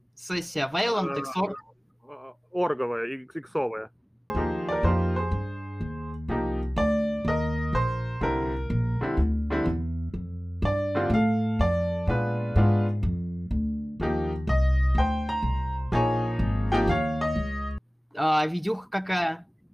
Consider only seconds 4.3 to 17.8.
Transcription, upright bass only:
X:1
M:4/4
L:1/8
Q:"Swing" 1/4=125
K:Cm
V:1 name="Upright bass" clef=bass
E,,2 F,,2 G,,2 E,,2 | C,,2 D,,2 E,,2 B,,,2 | C,,2 B,,, z D,,2 =E,,2 | F,,2 G,,2 =A,,2 F,,2 |
B,,2 A,,2 F,,2 D,,2 | E,,2 C,,2 D,,2 C,,2 | B,,,2 A,,,2 E,,2 _D,,2 |]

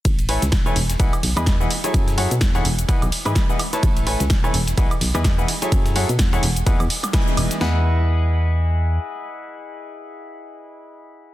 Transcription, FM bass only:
X:1
M:4/4
L:1/16
Q:"Swing 16ths" 1/4=127
K:E
V:1 name="FM bass" clef=bass
A,,,3 C,, E,,,2 E,,,2 B,,, z B,,, E,,3 z2 | F,,3 B,, E,,2 E,,,2 z B,,, z G,, z4 | A,,,3 C,, E,,,2 E,,,2 B,,, z B,,, E,,3 z2 | F,,3 B,, E,,2 E,,,2 E,, E,, z4 E,,, z |
E,,12 z4 | z16 |]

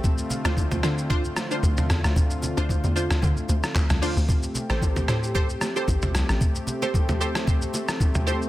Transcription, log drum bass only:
X:1
M:4/4
L:1/16
Q:"Swing 16ths" 1/4=113
K:Am
V:1 name="Log drum bass" clef=bass
z3 D,,3 D,4 z2 D,,2 E,, D,, | D,,3 D,,2 E,,2 D,, D, z D,, z D,, C,, z D,, | z3 A,,,3 A,,4 z2 A,,,2 C,, A,,, | z16 |]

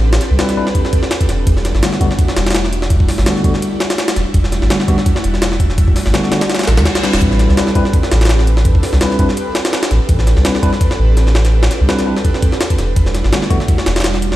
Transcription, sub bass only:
X:1
M:4/4
L:1/16
Q:"Swing 16ths" 1/4=167
K:Am
V:1 name="Sub bass" clef=bass
A,,,2 z C,, z8 z2 E,,,2 | E,,,3 G,,, z6 E,,,6- | E,,,2 z G,,, z8 z2 E,,, z | E,,,3 G,,, z6 E,,,6- |
E,,,2 z G,,, z6 A,,, E,, z3 E,,, | A,,,3 C,, z6 A,,,6- | A,,,2 z C,, z8 z2 A,,, z | A,,,3 C,, z6 A,,,6- |
A,,,2 z C,, z8 z2 E,,,2 | E,,,3 G,,, z6 E,,,6 |]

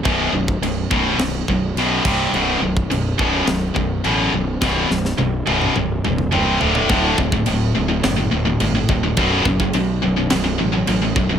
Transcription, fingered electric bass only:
X:1
M:4/4
L:1/8
Q:1/4=105
K:Bm
V:1 name="Fingered electric bass" clef=bass
B,,,, B,,,, B,,,, B,,,, B,,,, B,,,, B,,, =C,,, | B,,,, B,,,, B,,,, B,,,, B,,,, B,,,, A,,, B,,,, | B,,,, B,,,, B,,,, B,,,, B,,,, B,,,, =C,,, D,,, | D,,, D,,, D,,, D,,, F,,, D,,, G,,, D,,, |
B,,,, F,,, B,,, B,,,, B,,,, A,,, A,,, B,,,, |]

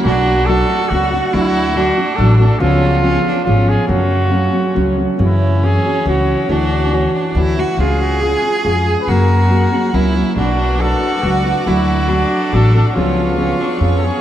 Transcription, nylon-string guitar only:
X:1
M:3/4
L:1/8
Q:1/4=140
K:F#m
V:1 name="Nylon-string guitar"
[B,,F,A,DF]2 [F,A,DF] [A,D] [F,A,DF] [A,DF] | [D,F,A,DF]2 [F,A,DF] [A,DF] [F,A,DF] [A,DF] | [C,^E,B,CG]2 [E,B,CG]2 [E,B,CG]2 | [F,,C,F,A,CF]2 [F,A,CF] [F,A,CF] [F,A,CF] [F,A,CF] |
[F,,C,E,A,CF]2 [E,A,CF] [E,A,CF] [E,A,CF]2 | [D,E,A,EF]2 [E,A,EF]2 [E,A,EF] [A,EF] | [C,G,C^EG]2 [G,CEG] [CE] [G,CEG]2 | [F,,C,F,^A,CF]2 [F,A,CF] [F,A,CF] [F,A,CF] [F,A,CF] |
[B,,F,A,DF]2 [F,A,DF]2 [F,A,DF] [A,DF] | [D,F,A,DF]2 [F,A,DF]2 [F,A,DF] [A,DF] | [C,^E,B,CG]2 [E,B,CG] [B,CG] [E,B,CG] [B,CG] |]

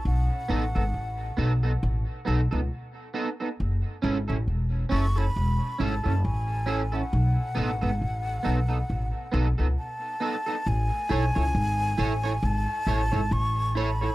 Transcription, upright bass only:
X:1
M:4/4
L:1/16
Q:"Swing 16ths" 1/4=68
K:Bmix
V:1 name="Upright bass" clef=bass
B,,, z A,,, G,,, A,,,2 B,,,2 A,,, z B,,, C,, z4 | F,,, z G,,, A,,, E,,,2 F,,,2 E,,, z G,,, F,,, A,,,4 | B,,, z A,,, G,,, A,,,2 B,,,2 A,,, z B,,, C,, z4 | A,,, z B,,, C,, G,,,2 A,,,2 G,,, z A,,, G,,, A,,,4 |]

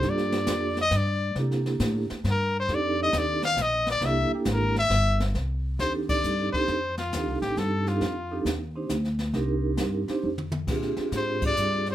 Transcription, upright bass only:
X:1
M:3/4
L:1/8
Q:"Swing" 1/4=135
K:Fmix
V:1 name="Upright bass" clef=bass
G,,2 F,,2 G,,2 | C,2 A,, z G,,2 | F,,2 E,,2 B,,,2 | C,, z _A,,,2 G,,,2 |
C,,2 E,,2 G,, z | F,,2 (3E,, C,, A,,, G,,2 | F,,2 E,,2 D,,2 | C,,2 G,, z F,,2 |
B,, z _A,,2 G,,2 |]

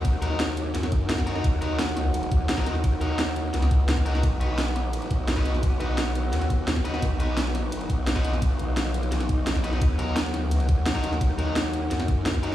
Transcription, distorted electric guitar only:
X:1
M:4/4
L:1/16
Q:1/4=172
K:Ebm
V:1 name="Distorted electric guitar"
z2 [EGB]2 z8 z2 [EGB] [EGB] | z2 [EGB]2 z8 z [EGB]2 z | z2 [EGB]2 z8 z2 [EGB] [EGB] | z2 [^D^F=B]2 z8 z [DFB]2 z |
z2 [^D^F=B]2 z8 z2 [DFB] [DFB] | z2 [^D^F=B]2 z8 z [DFB]2 z | z12 z2 [^D^F=B] [DFB] | z2 [EGB]2 z8 z [EGB]2 z |
z2 [EGB]2 z8 z2 [EGB] B |]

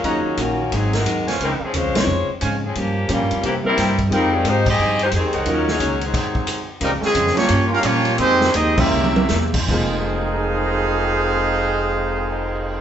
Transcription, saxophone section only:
X:1
M:4/4
L:1/8
Q:"Swing" 1/4=177
K:Fm
V:1 name="Saxophone section"
[_G,DEA]2 [E,B,D_G]2 [G,CEA] [A,EGB]2 z | [G,CEB] [F,CDA] [A,DFc] [A,Fcd]2 z2 [F,CDA] | [F,B,DG]2 [G,B,DF]2 [=E,B,CG] [G,C=EB]2 z | [G,CEB] [E,G,CA] [A,EGc] [CGAe]2 [A,EGc] [E,CGA]2 |
[_G,DEB] [G,DEA]2 [G,CEA]4 z | z8 | z8 | z8 |
z8 |]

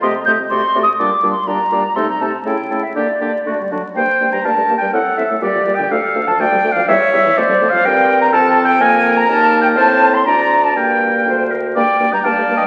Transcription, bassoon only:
X:1
M:2/4
L:1/16
Q:1/4=123
K:Gm
V:1 name="Bassoon" clef=bass
C,2 C,2 C,2 C,2 | B,,2 B,,2 B,,2 B,,2 | C,2 C,2 ^C,2 C,2 | D,2 D,2 D,2 D,2 |
G,, z G,, G,, G,, G,, G,, G,, | A,, z A,, A,, B,, B,, B,, B,, | D,, z D,, D,, D,, D,, D,, D,, | =E,, z E,, E,, F,, F,, F,, F,, |
G,,4 F,,4 | F,,4 E,,4 | A,,4 D,,4 | G,,4 D,,4 |
G,, z G,, G,, G,, G,, G,, G,, |]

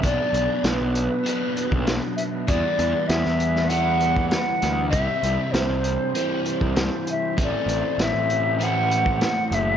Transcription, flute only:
X:1
M:4/4
L:1/8
Q:1/4=98
K:Ador
V:1 name="Flute"
d2 B4 z e | d2 e2 f2 f2 | e2 c4 z e | d2 e2 f2 f e |]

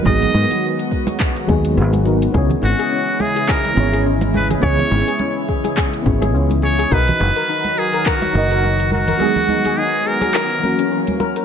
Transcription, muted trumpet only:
X:1
M:4/4
L:1/8
Q:"Swing 16ths" 1/4=105
K:C#dor
V:1 name="Muted trumpet"
d3 z4 z | z F2 G A2 z B | c3 z4 c | B3 G F3 F- |
F2 G A4 z |]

